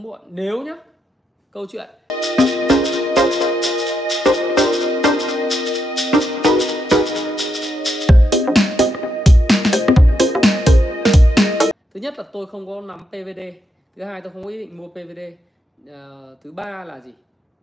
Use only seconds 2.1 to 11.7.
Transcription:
Already playing: ambient pad F4 A#4 D#5 G5, violin section D#5
2.23 shekere
2.38 synth stab C4 F4 G4 G#4 D#5, shekere
2.46 shekere
2.70 synth stab C#4 F4 G#4 A#4 C5, shekere
2.85 shekere
2.92 shekere
3.16 synth stab C#4 F4 G#4 A#4 C5, shekere
3.21 ambient pad G#5
3.31 shekere
3.40 shekere
3.63 shekere
3.78 shekere
3.86 shekere
4.10 ambient pad C4, shekere
4.25 synth stab D4 D#4 G4 A#4 C5, shekere
4.33 shekere
4.57 synth stab D4 D#4 G4 A#4 C5, shekere
4.73 shekere
4.80 ambient pad G5, shekere
5.04 synth stab D4 D#4 G4 A#4 C5, shekere
5.20 shekere
5.28 shekere
5.51 shekere
5.66 shekere
5.74 shekere
5.97 shekere
6.13 synth stab D4 D#4 G4 A#4 C5, shekere
6.21 ambient pad D#4, shekere
6.40 synth stab D#4 G#4, ambient pad G#4, shekere
6.44 synth stab F#4 A#4 B4
6.60 shekere
6.68 shekere
6.90 synth stab D#4 F#4 G#4 A#4 B4, shekere
7.06 ambient pad C#5 F#5, shekere
7.15 shekere
7.39 shekere
7.54 shekere
7.62 shekere
7.86 shekere
8.01 shekere
8.09 fm bass F1, ambient pad F4, synth pluck C5, violin section D#5, kick
8.32 synth stab C4 F4 G4 G#4 D#5, ambient pad A#4, open hi-hat
8.47 fm bass A#1
8.56 snare
8.79 synth stab C4 F4 G4 G#4 D#5, open hi-hat
8.95 ambient pad D#5 G#5, cross-stick
9.26 fm bass F1, kick, open hi-hat
9.49 snare
9.65 snare
9.73 fm bass F1, synth pluck C5, open hi-hat
9.88 synth stab C4 F4 G4 G#4 D#5, cross-stick
9.96 fm bass A#1, kick
10.19 synth stab C#4 F4 G#4 A#4 C5, synth pluck C5, open hi-hat
10.35 fm bass D#2, cross-stick
10.43 snare
10.66 synth stab C#4 F4 G#4 A#4 C5, synth pluck C5, kick, open hi-hat
11.05 synth pluck A#4, snare
11.13 fm bass A#1, kick, open hi-hat
11.37 synth pluck G#4, snare
11.60 fm bass C2, synth pluck A4, open hi-hat

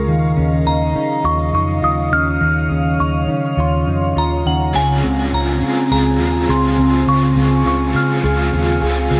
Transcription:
Already playing: ambient pad C#3 F5, clean electric guitar G#3 F4 A#4
0.07 picked electric bass D#2, clean electric guitar D#3, ambient pad F#3 D#5
0.37 picked electric bass D#2, clean electric guitar C#4
0.66 picked electric bass D#2, clean electric guitar D#4, synth bell A#5
0.95 picked electric bass D#3, clean electric guitar C#4
1.24 picked electric bass D#2, clean electric guitar F4, synth bell C#6
1.54 picked electric bass F2, clean electric guitar D#4, synth bell C#6
1.82 picked electric bass D#2, clean electric guitar F4, synth bell D#6
2.12 picked electric bass D#2, clean electric guitar C#4, synth bell F6
2.39 picked electric bass D#2, clean electric guitar D#3, ambient pad C#5
2.70 picked electric bass D#2, clean electric guitar C#4
2.99 picked electric bass D#2, clean electric guitar D#4, synth bell C#6
3.28 picked electric bass D#3, clean electric guitar C#4
3.57 picked electric bass D#2, clean electric guitar F4, synth bell C6
3.87 picked electric bass F2, clean electric guitar D#4
4.16 picked electric bass D#2, clean electric guitar F4, synth bell A#5
4.46 picked electric bass D#2, clean electric guitar C#4, synth bell F#5
4.73 picked electric bass C#2, overdriven electric guitar C#3 G#3 C4 F4 G#4, clean electric guitar C#3, ambient pad C4 G#5, synth bell G#5
5.04 picked electric bass C#2, clean electric guitar C4
5.33 picked electric bass C#2, clean electric guitar F4, synth bell A#5
5.60 picked electric bass C#3, clean electric guitar C4, overdriven electric guitar F4 G#4
5.65 overdriven electric guitar C4
5.89 picked electric bass C#2, overdriven electric guitar G#3 C4 F4, clean electric guitar G#4, synth bell A#5
5.94 overdriven electric guitar G#4
6.20 picked electric bass D#2, clean electric guitar F4
6.47 picked electric bass C#2, overdriven electric guitar G#3 C4 F4, clean electric guitar G#4, synth bell C6
6.51 overdriven electric guitar G#4
6.78 picked electric bass C#2, clean electric guitar C4
7.06 picked electric bass C#2, overdriven electric guitar C#3 G#3 C4 F4 G#4, clean electric guitar C#3, synth bell C#6
7.36 picked electric bass C#2, clean electric guitar C4
7.65 picked electric bass C#2, clean electric guitar F4, synth bell C#6
7.93 picked electric bass C#3, clean electric guitar C4, overdriven electric guitar F4 G#4, synth bell F6
7.97 overdriven electric guitar C4
8.23 picked electric bass C#2, overdriven electric guitar G#3 C4 F4 G#4, clean electric guitar G#4
8.53 picked electric bass D#2, clean electric guitar F4
8.81 picked electric bass C#2, overdriven electric guitar G#3 C4 F4, clean electric guitar G#4
8.86 overdriven electric guitar G#4
9.10 picked electric bass C#2, clean electric guitar C4

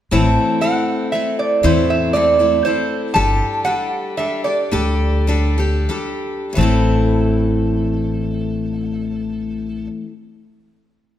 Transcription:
0.11 upright bass A1, steel-string acoustic guitar A2 E3 A3 C4 E4 A4, resonator guitar played with a steel bar A5
0.61 steel-string acoustic guitar A3 C4 E4 A4, resonator guitar played with a steel bar F#5
1.12 steel-string acoustic guitar A3 C4 E4 A4, resonator guitar played with a steel bar E5
1.39 resonator guitar played with a steel bar D5
1.63 upright bass E2, steel-string acoustic guitar A2 E3 A3 C4 E4 A4, resonator guitar played with a steel bar C5
1.90 resonator guitar played with a steel bar E5
2.13 steel-string acoustic guitar A3 C4 E4 A4, resonator guitar played with a steel bar D5
2.39 steel-string acoustic guitar A3 C4 E4 A4
2.65 steel-string acoustic guitar A3 C4 E4 A4, resonator guitar played with a steel bar C5
3.14 upright bass G1, steel-string acoustic guitar G3 D4 G4 A4, resonator guitar played with a steel bar A5
3.65 steel-string acoustic guitar G3 D4 G4 A4, resonator guitar played with a steel bar F#5
4.17 steel-string acoustic guitar G3 D4 G4 A4, resonator guitar played with a steel bar E5
4.44 steel-string acoustic guitar D4 G4 A4, resonator guitar played with a steel bar D5
4.71 upright bass D2, steel-string acoustic guitar G3 D4 G4 A4
5.27 steel-string acoustic guitar G3 D4 G4 A4
5.58 steel-string acoustic guitar D4 G4 A4
5.89 steel-string acoustic guitar G3 D4 G4 A4
6.53 steel-string acoustic guitar A2 E3 A3
6.57 upright bass A1, steel-string acoustic guitar C4 E4, resonator guitar played with a steel bar A4
6.63 steel-string acoustic guitar A4

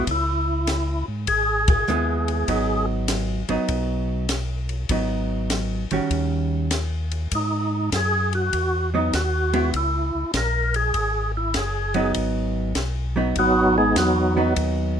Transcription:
0.07 tonewheel organ C#2 E4, kick, ride
0.67 snare, hi-hat pedal, ride
1.08 tonewheel organ G#2
1.27 tonewheel organ G#1 G#4, kick, ride
1.68 tonewheel organ G#4, kick, ride
1.88 tonewheel organ D#2, hollow-body jazz guitar G#3 B3 E4, hi-hat pedal
2.28 ride
2.48 tonewheel organ G#1, hollow-body jazz guitar F#3 B3 D#4, kick, ride
3.08 snare, hi-hat pedal, ride
3.49 tonewheel organ G#1, hollow-body jazz guitar F#3 B3 D#4, ride
3.68 tonewheel organ B1, kick, ride
4.29 snare, hi-hat pedal, ride
4.69 ride
4.89 tonewheel organ G#1, hollow-body jazz guitar F#3 B3 D#4, kick, ride
5.50 snare, hi-hat pedal, ride
5.91 tonewheel organ G#1, hollow-body jazz guitar D#3 G3 C#4 F#4, ride
6.11 tonewheel organ D#2, kick, ride
6.71 snare, hi-hat pedal, ride
7.11 ride
7.31 tonewheel organ G#2 D#4, kick, ride
7.92 tonewheel organ F#2 G#4, kick, snare, hi-hat pedal, ride
8.33 tonewheel organ F#4, ride
8.53 tonewheel organ E2, kick, ride
8.94 hollow-body jazz guitar F#3 B3 D#4, tonewheel organ D#4
9.13 tonewheel organ D#2 F#4, kick, snare, hi-hat pedal, ride
9.53 hollow-body jazz guitar G#3 B3 E4, ride
9.73 tonewheel organ C#2 E4, kick, ride
10.15 tonewheel organ C#2
10.34 tonewheel organ A#1 A#4, kick, snare, hi-hat pedal, ride
10.74 tonewheel organ G#4, ride
10.94 tonewheel organ G#1, kick, ride
11.37 tonewheel organ E4
11.54 tonewheel organ F#1 G#4, kick, snare, hi-hat pedal, ride
11.94 hollow-body jazz guitar F#3 B3 D#4, ride
12.14 tonewheel organ G#1, kick, ride
12.75 tonewheel organ B1, kick, snare, hi-hat pedal, ride
13.16 hollow-body jazz guitar F#3 B3 D#4
13.36 tonewheel organ G#1 F#3 B3 D#4 F#4, kick, ride
13.78 tonewheel organ G#3 B3 D#4 G#4
13.96 tonewheel organ E2 F#3 B3 D#4 F#4, kick, snare, hi-hat pedal, ride
14.37 hollow-body jazz guitar F#3 B3 D#4
14.56 tonewheel organ D#2, kick, ride

